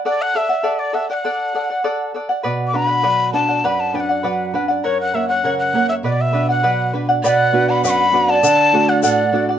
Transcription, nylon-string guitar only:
\new Staff \with { instrumentName = "Nylon-string guitar" } { \time 2/4 \key b \minor \tempo 4 = 100 r2 | r2 | b,8 d'8 fis8 d'8 | fis,8 d'8 fis8 d'8 |
fis,8 ais8 cis8 ais8 | b,8 d'8 fis8 d'8 | b,8 <b d' fis'>8 fis,8 <b d' fis'>8 | d8 <a d' fis'>8 a,8 <a d' fis'>8 | }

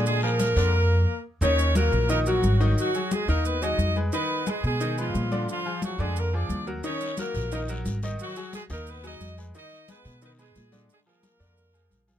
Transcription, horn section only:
\new Staff \with { instrumentName = "Horn section" } { \time 4/4 \key ees \minor \tempo 4 = 177 <aes aes'>8 <bes bes'>2. r8 | <des' des''>4 <bes bes'>4 <bes bes'>8 <ges ges'>4. | <ges ges'>4 <aes aes'>8 <bes bes'>8 <ces' ces''>8 <ees' ees''>4 r8 | <ces' ces''>4 <aes aes'>8 <aes aes'>4 <f f'>4. |
<f f'>4 <ges ges'>8 <aes aes'>8 <bes bes'>8 <d' d''>4 r8 | <des' des''>4 <bes bes'>4 <bes bes'>8 r4. | <ges ges'>4 <aes aes'>8 <bes bes'>8 <ces' ces''>8 <ees' ees''>4 r8 | <ees' ees''>4 <ces' ces''>4 <ces' ces''>8 <aes aes'>4. |
<aes aes'>8 <bes bes'>2. r8 | }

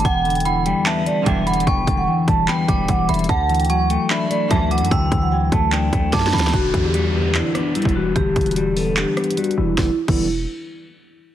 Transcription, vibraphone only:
\new Staff \with { instrumentName = "Vibraphone" } { \time 4/4 \key e \minor \tempo 4 = 148 fis''8. g''16 fis''8 g''8 e''8 d''8 r8 fis''8 | g''8. fis''16 g''8 a''8 g''4 fis''8 e''8 | fis''8. g''16 fis''8 g''8 e''8 d''8 e''8 fis''8 | r8. fis''16 g''8 a''8 g''4 a''4 |
fis'8. g'16 fis'8 g'8 e'8 d'8 e'8 fis'8 | g'8. fis'16 g'8 a'8 g'4 fis'8 e'8 | e'16 r8 e'8 r2 r8. | }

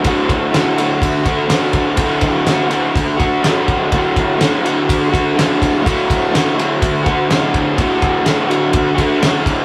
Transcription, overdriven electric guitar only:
\new Staff \with { instrumentName = "Overdriven electric guitar" } { \clef bass \time 4/4 \key d \major \tempo 4 = 124 <d, a, d a fis'>4 <a, d a fis'>8 <d a fis'>4 <d a fis'>8 <d, a, d a fis'>4 | <d, a, d a fis'>4 <a, d a fis'>8 <d a fis'>4 <d a fis'>8 <d, a, d a fis'>4 | <d, a, d a fis'>4 <a, d a fis'>8 <d a fis'>4 <d a fis'>8 <d, a, d a fis'>4 | <d, a, d a fis'>4 <a, d a fis'>8 <d a fis'>4 <d a fis'>8 <d, a, d a fis'>4 |
<d, a, d a fis'>4 <a, d a fis'>8 <d a fis'>4 <d a fis'>8 <d, a, d a fis'>4 | }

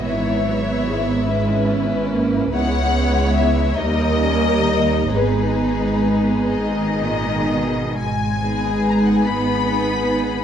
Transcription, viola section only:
\new Staff \with { instrumentName = "Viola section" } { \time 6/8 \key e \lydian \tempo 4. = 48 << { b4. cis'4. | \key gis \minor b4. ais4. | b2~ b8. r16 | r8 dis'4. dis'4 | } \\ { e8 fis8 gis8 gis8 b8 ais8 | gis4. g4. | gis2~ gis8. r16 | r8 b4. b4 | } >> }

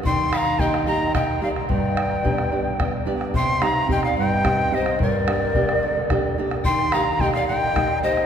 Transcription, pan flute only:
\new Staff \with { instrumentName = "Pan flute" } { \time 6/8 \key g \minor \tempo 4. = 73 g''8 f''8 ees''8 ees''8 ees''8 d''8 | d''2~ d''8 r8 | g''8 f''8 ees''16 d''16 ees''4 c''8 | bes'2~ bes'8 r8 |
g''8 f''8 ees''16 d''16 ees''4 c''8 | }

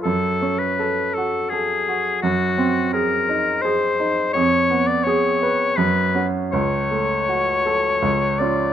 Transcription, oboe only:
\new Staff \with { instrumentName = "Oboe" } { \time 3/4 \key fis \minor \tempo 4 = 82 a'8. b'8. a'8 gis'4 | fis'4 ais'4 bis'4 | cis''8. d''16 cis''4 b'8. r16 | cis''2~ cis''8 d''8 | }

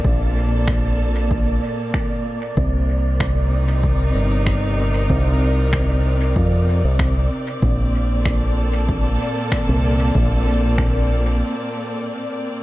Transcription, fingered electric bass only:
\new Staff \with { instrumentName = "Fingered electric bass" } { \clef bass \time 4/4 \key bes \major \tempo 4 = 95 bes,,2~ bes,,8 r4. | c,2~ c,8 g,,4. | c,2 f,8. c,8. r8 | bes,,2~ bes,,8 r8. c,8. |
bes,,2 r2 | }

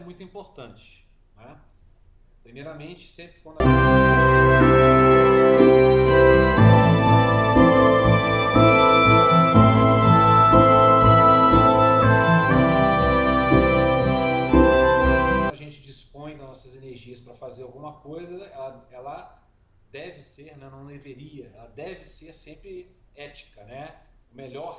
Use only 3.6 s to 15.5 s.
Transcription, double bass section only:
\new Staff \with { instrumentName = "Double bass section" } { \clef bass \time 3/4 \key a \minor \tempo 4 = 61 c,2. | a,,8 a,,8 a,,8 a,,8 a,,8 a,,8 | a,,8 a,,8 a,,8 a,,8 a,,8 a,,8 | c,8 c,8 c,8 c,8 c,8 c,8 | }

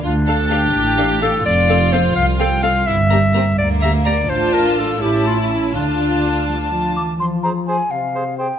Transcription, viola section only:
\new Staff \with { instrumentName = "Viola section" } { \time 6/8 \key d \minor \tempo 4. = 84 r8 <d' a'>8 <d' a'>8 r8 <d' a'>8 <d' a'>8 | r8 <c' a'>8 <c' a'>8 r8 <c' a'>8 <c' a'>8 | r8 <bes g'>8 <bes g'>8 r8 <bes g'>8 <bes g'>8 | <d' f'>4. <cis' e'>4. |
<d' f'>2~ <d' f'>8 r8 | \key f \minor r2. | }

